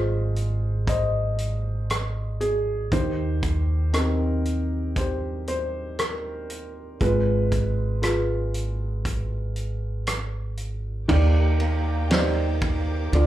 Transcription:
Already playing: upright bass G#1, felt piano G#3 F4 G#4 C5 D#5
0.36 closed hi-hat
0.87 felt piano C5 D#5, kick, closed hi-hat
1.38 closed hi-hat
1.90 cross-stick, closed hi-hat
2.41 felt piano G#4, closed hi-hat
2.92 upright bass D#2, felt piano D#3 G4 C5, kick, closed hi-hat
3.43 kick, closed hi-hat
3.93 felt piano C4 D#4 G4 A#4, cross-stick, closed hi-hat
4.45 closed hi-hat
4.96 felt piano G4 C5, kick, closed hi-hat
5.48 felt piano C5, closed hi-hat
5.99 felt piano A#4, cross-stick, closed hi-hat
6.50 closed hi-hat
7.01 upright bass G#1, felt piano G#3 F4 B4, kick, closed hi-hat
7.52 kick, closed hi-hat
8.02 felt piano F4 G#4 B4, cross-stick, closed hi-hat
8.54 closed hi-hat
9.05 kick, closed hi-hat
9.56 closed hi-hat
10.07 cross-stick, closed hi-hat
10.57 closed hi-hat
11.08 upright bass D#2, felt piano D#3 G4 D5, clean electric guitar A#3 G4, string section D#4 A#4 G5 D6, kick, crash
11.60 clean electric guitar A#3, ride
12.10 felt piano D#4 G4 C5 D5, snare, ride
12.61 kick, ride
13.13 upright bass D2, felt piano D3 F4 D5, clean electric guitar F3, string section F5 G#5, ride

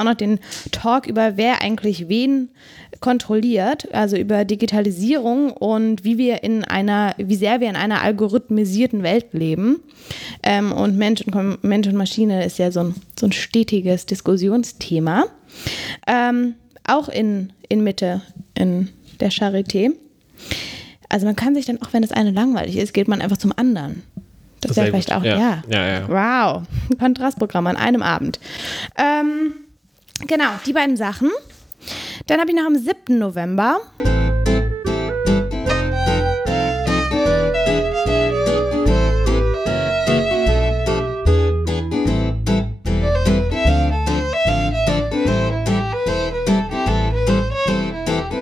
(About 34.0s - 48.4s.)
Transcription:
34.05 upright bass A1, steel-string acoustic guitar E3 G3 C4 E4 A4, clarinet C5
34.45 steel-string acoustic guitar E3 G3 C4 E4 A4, clarinet A4
34.70 clarinet A4
34.85 upright bass A1, steel-string acoustic guitar E3 G3 C4 E4 A4, clarinet G4
35.09 clarinet B4
35.25 upright bass G1, steel-string acoustic guitar E3 G3 C4 E4 A4
35.51 steel-string acoustic guitar C4 E4 A4
35.65 upright bass F1, steel-string acoustic guitar F3 C4 D#4 A4, clarinet C5, violin D#5
35.93 violin G5
36.06 steel-string acoustic guitar F3 C4 D#4 A4, clarinet B4
36.45 upright bass C2, steel-string acoustic guitar F3 C4 D#4 A4, clarinet A4, violin F5
36.87 steel-string acoustic guitar F3 C4 D#4 A4, violin D#5
37.11 steel-string acoustic guitar C4 D#4 A4, violin D5
37.25 upright bass E1, steel-string acoustic guitar E3 B3 G#4, clarinet B4
37.54 violin E5
37.66 steel-string acoustic guitar E3 B3 D4 G#4, clarinet G#4
37.94 violin F5
38.05 upright bass B1, steel-string acoustic guitar E3 B3 D4 G#4, violin E5
38.33 violin D5
38.46 steel-string acoustic guitar E3 B3 D4 G#4
38.71 steel-string acoustic guitar B3 D4 G#4
38.85 upright bass A1, steel-string acoustic guitar E3 G3 C4 E4 A4, clarinet A4, violin C5
39.26 steel-string acoustic guitar E3 G3 C4 E4 A4, clarinet G4
39.31 violin B4
39.54 violin E5
39.65 upright bass F#1, steel-string acoustic guitar C#3 E3 A#3 C#4 F#4, clarinet A#4
40.07 steel-string acoustic guitar C#3 E3 A#3 C#4 F#4, clarinet G#4
40.31 steel-string acoustic guitar A#3 C#4 F#4, clarinet F#4
40.46 upright bass B1, steel-string acoustic guitar B2 F3 A3 D4 A4, clarinet A4
40.86 steel-string acoustic guitar B2 F3 A3 D4 A4, clarinet G4
41.25 upright bass E2, steel-string acoustic guitar E3 B3 D4 G#4, clarinet G#4
41.66 steel-string acoustic guitar E3 B3 D4 G#4, clarinet E4
41.91 steel-string acoustic guitar B3 D4 G#4
42.05 upright bass A1, steel-string acoustic guitar E3 G3 C4 E4 A4
42.46 steel-string acoustic guitar E3 G3 C4 E4 A4
42.85 upright bass E1, steel-string acoustic guitar E3 G3 C4 E4 A4
43.02 violin D5
43.15 violin C5
43.25 steel-string acoustic guitar E3 G3 C4 E4 A4, violin B4
43.51 steel-string acoustic guitar C4 E4 A4, violin E5
43.65 upright bass D2, steel-string acoustic guitar D3 F3 C4 D4 A4, violin F5
43.92 violin A4
44.06 steel-string acoustic guitar D3 F3 C4 D4 A4, violin C5
44.33 violin E5
44.45 upright bass A1, steel-string acoustic guitar D3 F3 C4 D4 A4, violin F5
44.74 violin E5
44.87 steel-string acoustic guitar D3 F3 C4 D4 A4, violin D5
45.11 steel-string acoustic guitar C4 D4 A4, violin B4
45.25 upright bass A1, steel-string acoustic guitar E3 G3 C4 E4 A4, violin C5
45.53 violin E4
45.66 steel-string acoustic guitar E3 G3 C4 E4 A4, violin G4
45.93 violin B4
46.06 upright bass E1, steel-string acoustic guitar E3 G3 C4 E4 A4, violin C5
46.34 violin B4
46.46 steel-string acoustic guitar E3 G3 C4 E4 A4, violin A4
46.71 steel-string acoustic guitar C4 E4 A4, violin G4
46.86 upright bass A1, steel-string acoustic guitar E3 G3 C4 E4 A4, violin A4
47.13 violin B4
47.27 steel-string acoustic guitar E3 G3 C4 E4 A4, violin C5
47.53 violin C#5
47.66 upright bass E1, steel-string acoustic guitar E3 G3 C4 E4 A4, violin C5
47.93 violin E4
48.06 steel-string acoustic guitar E3 G3 C4 E4 A4, violin G4
48.31 steel-string acoustic guitar C4 E4 A4, violin B4

